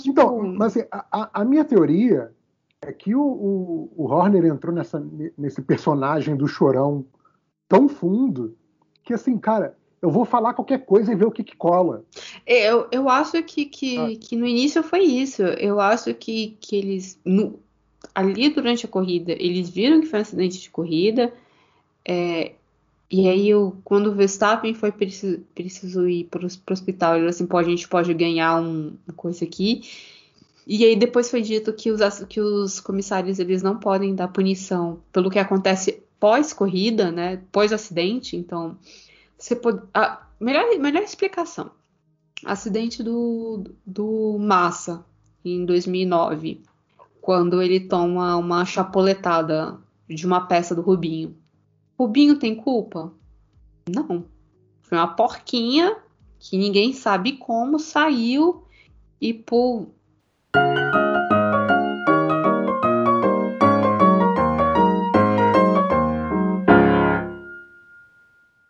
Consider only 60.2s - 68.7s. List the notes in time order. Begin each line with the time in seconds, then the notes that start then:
60.54 C#3 F4 F5 F6
60.76 F#5 F#6
60.93 G#3 C#4 F4 D#5 D#6
61.14 F5 F6
61.30 G#2 D#5 D#6
61.53 C#5 C#6
61.69 G#3 C#4 F4 F5 F6
62.07 D#3 G4 C#5 C#6
62.30 D#5 D#6
62.44 G3 A#3 D#4 C#5 C#6
62.68 C5 C6
62.83 A#2 D#5 D#6
63.06 C#5 C#6
63.22 G3 A#3 D#4 C5 C6
63.61 G#2 C#4 C#5 C#6
63.83 C5 C6
64.00 F#3 G#3 D#4 C#5 C#6
64.20 A#4 A#5
64.36 D#2 C5 C6
64.58 C#5 C#6
64.75 F#3 G#3 D#4 A#4 A#5
65.14 G#2 C4 C5 C6
65.38 A#4 A#5
65.54 F#3 G#3 D#4 C5 C6
65.75 C#5 C#6
65.90 D#2 C5 C6
66.30 F#3 G#3 D#4
66.68 C#2 G#2 F3 G#3 C#4 F4 F6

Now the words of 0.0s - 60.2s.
tipo... Então, mas assim, a, a, minha teoria é que o, o, o Horner entrou nessa, nesse personagem do chorão tão fundo que, assim, cara, eu vou falar qualquer coisa e ver o que, que cola. Eu, eu acho que, que, ah. que no início foi isso. Eu acho que, que eles. No, ali durante a corrida, eles viram que foi um acidente de corrida. É, e aí, eu, quando o Verstappen foi preciso, preciso ir para o hospital, ele falou assim: pô, a gente pode ganhar um, uma coisa aqui. E aí depois foi dito que os, que os comissários eles não podem dar punição pelo que acontece pós-corrida, né? Pós-acidente. Então, você pode. A melhor, melhor explicação: acidente do, do Massa em 2009 quando ele toma uma chapoletada de uma peça do Rubinho. Rubinho tem culpa? Não. Foi uma porquinha que ninguém sabe como saiu e por,